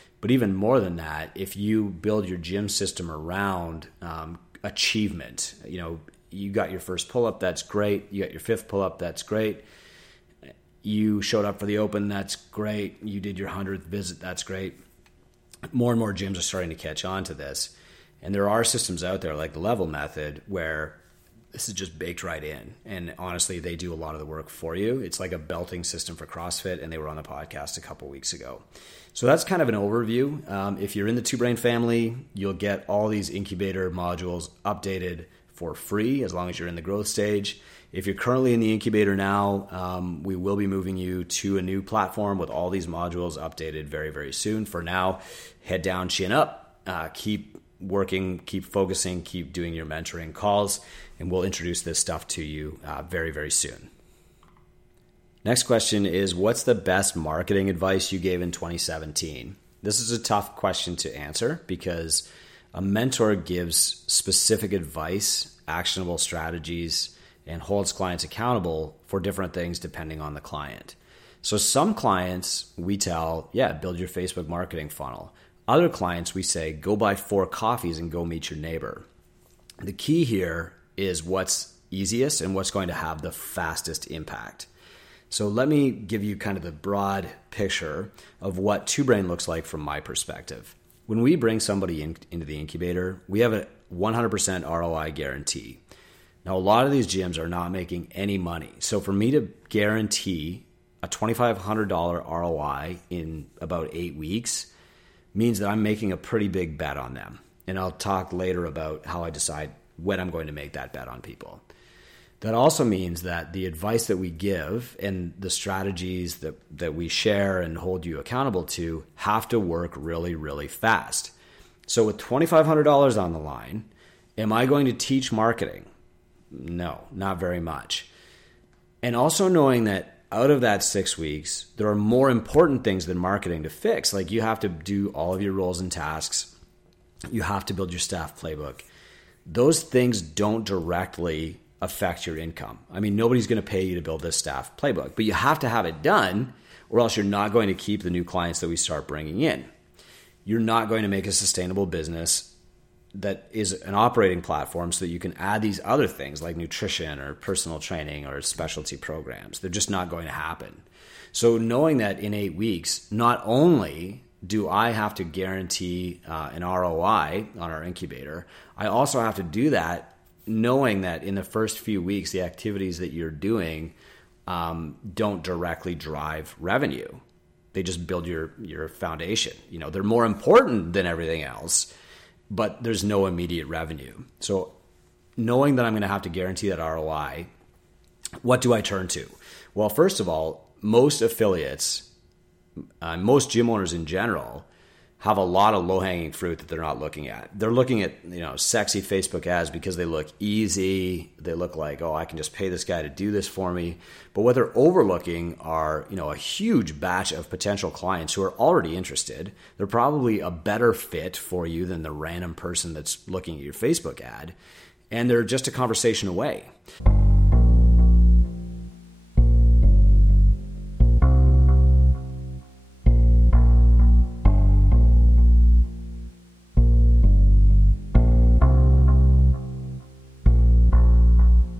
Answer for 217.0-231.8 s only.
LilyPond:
\new Staff \with { instrumentName = "Fingered electric bass" } { \clef bass \time 4/4 \key g \minor \tempo 4 = 65 g,,8 bes,,4 r4 bes,,8 g,,8. r16 | r16 bes,,16 c,4 r4 bes,,8 bes,,8. r16 | g,,8 bes,,4 r4 bes,,8 g,,8. r16 | bes,,8 c,4 r4 bes,,8 bes,,8. r16 | }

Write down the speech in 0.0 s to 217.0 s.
But even more than that, if you build your gym system around um, achievement, you know, you got your first pull up, that's great. You got your fifth pull up, that's great. You showed up for the open, that's great. You did your 100th visit, that's great. More and more gyms are starting to catch on to this. And there are systems out there like the level method where this is just baked right in. And honestly, they do a lot of the work for you. It's like a belting system for CrossFit, and they were on the podcast a couple weeks ago. So that's kind of an overview. Um, if you're in the Two Brain family, you'll get all these incubator modules updated for free as long as you're in the growth stage. If you're currently in the incubator now, um, we will be moving you to a new platform with all these modules updated very, very soon. For now, head down, chin up, uh, keep working, keep focusing, keep doing your mentoring calls, and we'll introduce this stuff to you uh, very, very soon. Next question is What's the best marketing advice you gave in 2017? This is a tough question to answer because a mentor gives specific advice, actionable strategies, and holds clients accountable for different things depending on the client. So, some clients we tell, yeah, build your Facebook marketing funnel. Other clients we say, go buy four coffees and go meet your neighbor. The key here is what's easiest and what's going to have the fastest impact. So, let me give you kind of the broad picture of what Two Brain looks like from my perspective. When we bring somebody in, into the incubator, we have a 100% ROI guarantee. Now, a lot of these gyms are not making any money. So, for me to guarantee a $2,500 ROI in about eight weeks means that I'm making a pretty big bet on them. And I'll talk later about how I decide when I'm going to make that bet on people. That also means that the advice that we give and the strategies that, that we share and hold you accountable to have to work really, really fast. So, with $2,500 on the line, am I going to teach marketing? No, not very much. And also knowing that out of that six weeks, there are more important things than marketing to fix. Like you have to do all of your roles and tasks, you have to build your staff playbook. Those things don't directly affect your income. I mean, nobody's going to pay you to build this staff playbook, but you have to have it done, or else you're not going to keep the new clients that we start bringing in. You're not going to make a sustainable business that is an operating platform so that you can add these other things like nutrition or personal training or specialty programs. They're just not going to happen. So, knowing that in eight weeks, not only do I have to guarantee uh, an ROI on our incubator, I also have to do that knowing that in the first few weeks, the activities that you're doing um, don't directly drive revenue. They just build your your foundation. You know, they're more important than everything else but there's no immediate revenue. So knowing that I'm going to have to guarantee that ROI, what do I turn to? Well, first of all, most affiliates, uh, most gym owners in general, have a lot of low hanging fruit that they're not looking at. They're looking at you know sexy Facebook ads because they look easy. They look like oh I can just pay this guy to do this for me. But what they're overlooking are you know a huge batch of potential clients who are already interested. They're probably a better fit for you than the random person that's looking at your Facebook ad, and they're just a conversation away.